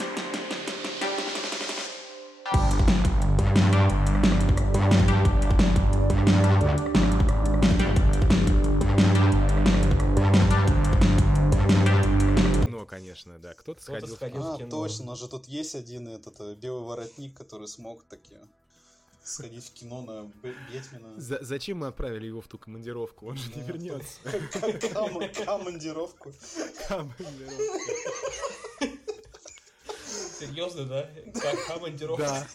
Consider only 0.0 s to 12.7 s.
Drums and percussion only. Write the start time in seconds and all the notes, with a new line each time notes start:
0.17 snare, closed hi-hat
0.34 snare, closed hi-hat
0.51 snare, closed hi-hat
0.68 snare, closed hi-hat
0.84 snare, closed hi-hat
1.01 snare, closed hi-hat
1.18 snare, closed hi-hat
1.27 snare
1.35 snare, closed hi-hat
1.44 snare
1.52 snare, closed hi-hat
1.61 snare
1.69 snare, closed hi-hat
1.78 snare
2.54 kick, closed hi-hat, crash
2.71 closed hi-hat
2.79 kick
2.88 snare, closed hi-hat
3.05 kick, closed hi-hat
3.22 closed hi-hat
3.39 kick, closed hi-hat
3.47 cross-stick
3.56 snare, closed hi-hat
3.73 cross-stick, closed hi-hat
3.90 closed hi-hat
4.07 closed hi-hat
4.15 cross-stick
4.24 snare, closed hi-hat
4.32 cross-stick
4.41 closed hi-hat
4.49 kick
4.57 cross-stick, closed hi-hat
4.74 closed hi-hat
4.83 cross-stick
4.91 snare, closed hi-hat
5.00 kick
5.08 closed hi-hat
5.25 kick, closed hi-hat
5.42 closed hi-hat
5.51 kick
5.59 snare, closed hi-hat
5.76 kick, closed hi-hat
5.93 closed hi-hat
6.10 kick, closed hi-hat
6.18 cross-stick
6.27 snare, closed hi-hat
6.44 cross-stick, closed hi-hat
6.61 closed hi-hat
6.78 closed hi-hat
6.86 cross-stick
6.95 snare, closed hi-hat
7.03 cross-stick
7.12 closed hi-hat
7.20 kick
7.29 cross-stick, closed hi-hat
7.46 closed hi-hat
7.54 cross-stick
7.63 snare, closed hi-hat
7.71 kick
7.79 closed hi-hat
7.96 kick, closed hi-hat
8.13 closed hi-hat
8.22 kick
8.30 snare, closed hi-hat
8.47 kick, closed hi-hat
8.64 closed hi-hat
8.81 kick, closed hi-hat
8.90 cross-stick
8.98 snare, closed hi-hat
9.15 cross-stick, closed hi-hat
9.32 closed hi-hat
9.49 closed hi-hat
9.57 cross-stick
9.66 snare, closed hi-hat
9.74 cross-stick
9.83 closed hi-hat
9.91 kick
10.00 cross-stick, closed hi-hat
10.17 closed hi-hat
10.25 cross-stick
10.34 snare, closed hi-hat
10.42 kick
10.51 closed hi-hat
10.67 kick, closed hi-hat
10.85 closed hi-hat
10.93 kick
11.01 snare, closed hi-hat
11.18 kick, closed hi-hat
11.35 closed hi-hat
11.52 kick, closed hi-hat
11.61 cross-stick
11.69 snare, closed hi-hat
11.86 cross-stick, closed hi-hat
12.03 closed hi-hat
12.20 closed hi-hat
12.29 cross-stick
12.37 snare, closed hi-hat
12.45 cross-stick
12.54 closed hi-hat
12.62 kick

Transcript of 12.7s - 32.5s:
кино, конечно, да. Кто-то Кто-то сходил в сходил. кино. А, в кино. точно, у нас же тут есть один этот э, белый воротник, который смог таки сходить в кино на Бетмена. За- Зачем мы отправили его в ту командировку? Он же не Да. вернется. Ком- Командировку. Серьезно, да? Как командировка?